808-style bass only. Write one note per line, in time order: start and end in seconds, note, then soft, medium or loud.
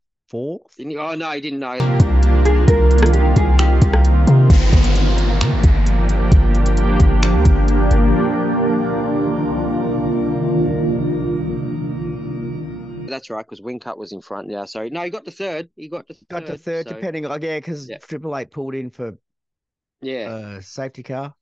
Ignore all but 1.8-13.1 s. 1.80 1.98 C3 loud
2.00 2.65 C2 loud
2.68 3.34 C2 loud
3.37 3.80 C2 loud
3.82 4.25 C2 loud
4.27 4.49 C3 loud
4.50 4.72 G1 loud
4.73 5.43 G1 loud
5.41 5.54 D3 loud
5.52 5.63 G1 loud
5.64 6.29 G1 loud
6.32 6.97 G1 loud
7.00 7.36 G1 loud
7.34 7.45 D2 loud
7.46 7.89 G1 loud
7.91 8.13 G1 loud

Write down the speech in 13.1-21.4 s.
That's right, because Whincup was in front. Yeah, so no, he got to third. He got to third, got to third, so. depending on yeah, because yeah. Triple Eight pulled in for yeah uh, safety car.